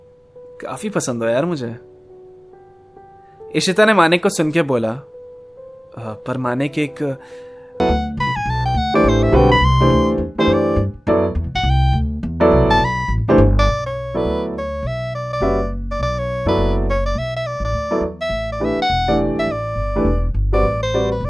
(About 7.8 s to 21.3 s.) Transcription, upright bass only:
7.89 D2
8.17 C#2
8.26 B1
8.36 A1
8.46 B1
8.74 D2
9.04 A1
9.32 B1
9.60 C2
9.90 D2
10.18 E2
10.35 muted upright bass stroke
10.47 F#2
10.76 G2
10.94 muted upright bass stroke
11.07 F#2
11.35 E2
11.44 C2
11.55 A1
11.63 C2
11.93 D2
12.23 E2
12.52 C2
12.62 A1
12.71 G1
12.79 B1
13.08 A1
13.18 G1
13.28 E1
13.38 G1
13.67 B1
14.25 D2
14.83 B1
15.40 F#1
15.99 B1
16.45 F#2
16.58 F#1
17.15 B1
17.60 A1
17.72 D2
18.01 E2
18.30 A1
18.77 muted upright bass stroke
18.90 E1
19.35 G#1
19.47 A1
19.75 G1
20.05 E1
20.34 G1
20.63 A1
21.20 E1

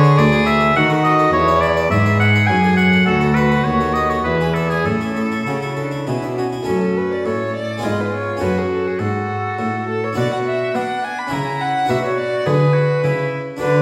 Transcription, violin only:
Already playing: G#4
0.76 F#4
1.34 E4
1.91 G#4
3.07 F#4
4.25 E4
4.86 C#4
5.46 C#4
5.77 D4
6.07 E4
6.37 F#4
6.68 A4
6.97 B4
7.11 D5
7.25 C#5
7.56 D5
7.84 D#5
8.00 B4
8.14 C#5
8.42 B4
8.58 G#4
8.71 A4
8.87 G#4
9.01 F#4
9.88 A4
10.03 C#5
10.17 D5
10.32 F#5
10.47 E5
10.76 F#5
11.04 G#5
11.18 B5
11.33 A#5
11.61 F#5
11.90 E5
12.05 C#5
12.18 D5
12.46 B4
13.60 B4

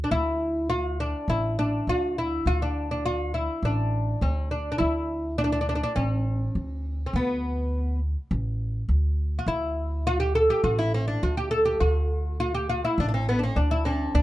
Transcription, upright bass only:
0.11 D2
1.28 A1
1.87 D2
2.46 D2
3.63 A1
4.21 D2
4.80 D2
5.97 A1
6.55 D2
7.13 D2
8.31 A1
8.89 D2
9.46 D2
10.64 A1
11.23 D2
11.81 D2
12.98 A1
13.56 D2
14.14 D2

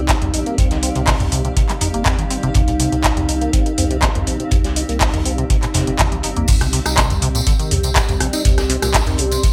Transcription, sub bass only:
Already playing: C2
0.22 C2
0.34 A#1
0.58 C2
0.95 C2
1.81 G1
1.94 G1
2.06 G1
2.43 G1
2.55 C2
2.92 C2
3.53 G1
3.78 C2
4.15 C2
4.27 A#1
4.52 C2
4.89 C2
5.75 G1
5.87 G1
6.12 C2
6.24 G1
6.37 A#1
6.48 C2
6.86 C2
7.47 G1
7.71 C2
8.09 C2
8.21 A#1
8.45 C2
8.82 C2

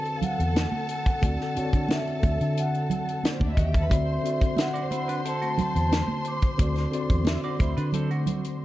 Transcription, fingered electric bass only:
0.22 muted fingered electric bass stroke
0.39 E2
1.23 D2
1.57 muted fingered electric bass stroke
1.74 D3
2.24 D2
2.41 D3
3.41 D2
3.57 D#2
3.92 D2
5.59 muted fingered electric bass stroke
5.76 E2
6.60 D2
7.10 E2
7.60 D2
7.77 D3

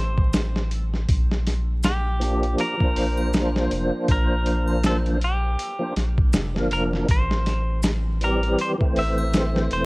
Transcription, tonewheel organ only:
2.20 F3 A#3 D4 G4
2.77 F3 A#3
2.82 D4 C5
5.79 F3 A#3 D4 C5
6.54 F3 A#3 D4 A#4
8.20 E3 G3 C4 G4
8.78 E3 A3
8.82 C4 C5

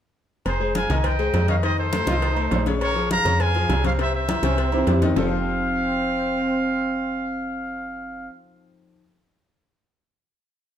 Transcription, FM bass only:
0.46 F1
0.90 C2
1.34 F2
2.07 C2
2.52 A#1
3.25 F2
3.69 C2
4.43 C2
4.87 F2
5.16 F1

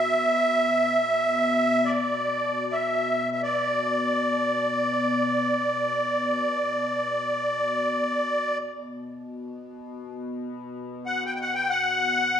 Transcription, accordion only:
Already playing: E5
1.85 D5
2.72 E5
3.32 E5
3.43 D5
11.06 F#5
11.26 G5
11.35 G5
11.41 F#5
11.54 G5
11.70 F#5

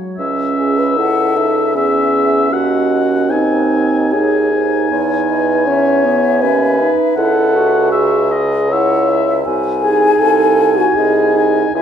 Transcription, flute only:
0.98 F#5
1.37 E5
2.52 D#5
3.30 C5
4.11 C#5
4.52 C5
4.91 C#5
5.29 D#5
5.67 E5
8.71 F#5
9.09 E5
9.45 G#5
10.97 D#5
11.75 E5

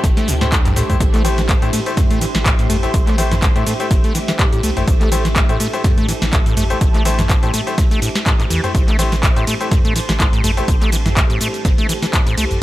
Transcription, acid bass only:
0.04 A2
0.17 A3
0.28 A2
0.41 A2
0.52 G2
0.65 G2
0.76 A2
0.90 A2
1.00 A2
1.14 A3
1.25 E3
1.38 E3
1.49 A2
1.62 A2
1.73 A3
1.97 A2
2.11 A3
2.21 E3
2.35 E3
2.46 A2
2.59 A2
2.70 A3
2.94 A2
3.07 A3
3.18 E3
3.32 E3
3.42 A2
3.56 A2
3.67 A3
3.91 A2
4.04 A3
4.15 E3
4.28 E3
4.39 A2
4.53 A2
4.63 A3
4.88 A2
5.01 A3
5.12 E3
5.25 E3
5.36 A2
5.49 A2
5.60 A3
5.84 A2
5.98 A3
6.09 E3
6.22 E3
6.33 A2
6.46 A2
6.57 A3
6.81 A2
6.95 A3
7.05 E3
7.19 E3
7.30 A2
7.43 A2
7.54 A3
7.78 A2
7.91 A3
8.02 A2
8.26 A2
8.40 A2
8.50 E3
8.75 A2
8.88 A3
8.99 E3
9.12 E3
9.23 A2
9.36 A2
9.47 A3
9.71 A2
9.85 A3
9.96 E3
10.09 E3
10.20 A2
10.33 A2
10.44 A3
10.68 A2
10.81 A3
10.92 E3
11.06 E3
11.17 A2
11.30 A2
11.41 A3
11.65 A2
11.78 A3
11.89 E3
12.02 E3
12.13 A2
12.27 A2
12.38 A3

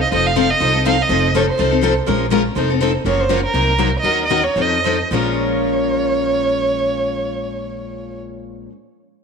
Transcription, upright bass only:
0.12 F1
0.60 C2
1.09 F1
1.59 C2
2.08 A#1
2.56 F1
3.05 F#1
3.54 C2
4.03 D#2
4.56 F2
5.11 A#1

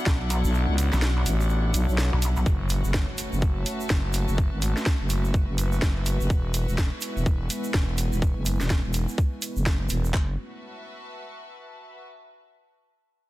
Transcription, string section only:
Already playing: D4 E4 A4 F#5
2.46 F#4
2.77 B4
2.93 A5
3.40 E5
6.99 G#5
10.14 F#4
10.23 B4
10.30 E5
10.35 A5

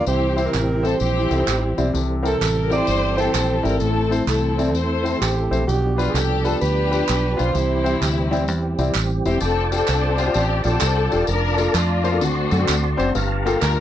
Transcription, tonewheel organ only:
0.08 E3 G3 C4 G4
1.95 A4
3.81 A3
5.68 F3 B3 D4 G4
7.54 E3 G3 C4 G4
9.40 F4 D5 G5 A5
11.27 A#5
12.21 F#4 A5 C6
13.15 G4 F5 A5 A#5

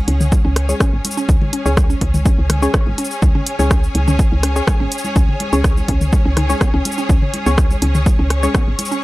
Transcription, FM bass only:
0.08 C#2
0.45 C#2
0.93 G#1
1.29 C#2
1.66 C#2
2.01 C#2
2.38 C#2
2.87 G#1
3.22 C#2
3.59 C#2
3.95 C#2
4.32 C#2
4.80 G#1
5.16 C#2
5.53 C#2
5.88 C#2
6.25 C#2
6.74 C#2
7.09 C#2
7.46 C#2
7.82 C#2
8.19 C#2
8.67 G#1

